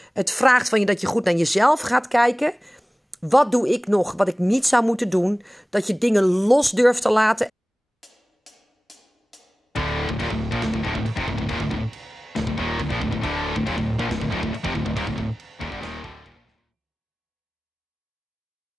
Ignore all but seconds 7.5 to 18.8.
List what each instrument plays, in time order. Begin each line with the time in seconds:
8.03 closed hi-hat
8.46 closed hi-hat
8.90 closed hi-hat
9.33 closed hi-hat
9.75 picked electric bass D1, distorted electric guitar D2 A2 D3, kick, crash
10.08 picked electric bass D1, distorted electric guitar D2 A2, kick
10.19 picked electric bass D#1, distorted electric guitar D#2 A#2, kick, crash
10.30 picked electric bass D1, distorted electric guitar D2 A2, kick
10.51 picked electric bass A#1, distorted electric guitar A#2 F3, kick
10.62 picked electric bass D1, distorted electric guitar D2 A2, snare, crash
10.73 picked electric bass D1, distorted electric guitar D2 A2, kick
10.83 picked electric bass D1, distorted electric guitar D2 A2, kick
10.94 picked electric bass D1, distorted electric guitar D2 A2, kick
11.05 muted distorted electric guitar stroke, muted picked electric bass stroke, crash
11.16 picked electric bass F1, distorted electric guitar F2 C3, kick
11.27 picked electric bass D1, distorted electric guitar D2 A2, kick
11.37 picked electric bass D1, distorted electric guitar D2 A2, kick
11.41 distorted electric guitar D2
11.48 picked electric bass D#1, distorted electric guitar D#2 A#2, kick, crash
11.53 distorted electric guitar D#2 A#2
11.60 picked electric bass D1, distorted electric guitar D2 A2, kick
11.70 picked electric bass D1, distorted electric guitar D2 A2, kick
11.93 crash
12.35 picked electric bass D1, distorted electric guitar D2 A2, snare, crash
12.47 picked electric bass D1, distorted electric guitar D2 A2, kick
12.57 picked electric bass D#1, distorted electric guitar D#2 A#2 D#3, kick
12.79 picked electric bass D1, distorted electric guitar D2 A2, kick, crash
12.89 picked electric bass A#1, distorted electric guitar A#2 F3, kick
13.01 picked electric bass D1, distorted electric guitar D2 A2, kick
13.11 picked electric bass D1, distorted electric guitar D2 A2, kick
13.21 picked electric bass D1, distorted electric guitar D2 A2 D3, kick, crash
13.55 picked electric bass D1, distorted electric guitar D2 A2, kick
13.65 picked electric bass D#1, distorted electric guitar D#2 A#2, kick, crash
13.77 picked electric bass D1, distorted electric guitar D2 A2, kick
13.99 picked electric bass A#1, distorted electric guitar A#2 F3, kick
14.10 picked electric bass D1, distorted electric guitar D2 A2, snare, crash
14.21 picked electric bass D1, distorted electric guitar D2 A2, kick
14.31 picked electric bass D1, distorted electric guitar D2 A2, kick
14.43 picked electric bass D1, distorted electric guitar D2 A2, kick
14.53 muted distorted electric guitar stroke, muted picked electric bass stroke, crash
14.64 picked electric bass F1, distorted electric guitar F2 C3, kick
14.75 picked electric bass D1, distorted electric guitar D2 A2, kick
14.86 picked electric bass D1, distorted electric guitar D2 A2, kick
14.96 picked electric bass D#1, distorted electric guitar D#2 A#2, kick, crash
15.07 picked electric bass D1, distorted electric guitar D2 A2, kick
15.18 picked electric bass D1, distorted electric guitar D2 A2, kick
15.40 crash
15.60 picked electric bass D#1, distorted electric guitar D#2 A#2, kick
15.71 picked electric bass G1, distorted electric guitar G2 D3, kick
15.81 picked electric bass D#1, distorted electric guitar D#2 A#2 D#3, snare, crash
16.03 picked electric bass D1, distorted electric guitar D2 A2 D3, kick
16.25 picked electric bass D#1, distorted electric guitar D#2 A#2, kick, crash
16.35 picked electric bass A#1, distorted electric guitar A#2 F3
16.46 picked electric bass D1, distorted electric guitar D2 A2, snare
16.57 picked electric bass D#1, distorted electric guitar D#2 A#2, floor tom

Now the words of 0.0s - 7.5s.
Het vraagt van je dat je goed naar jezelf gaat kijken. Wat doe ik nog wat ik niet zou moeten doen? Dat je dingen los durft te laten.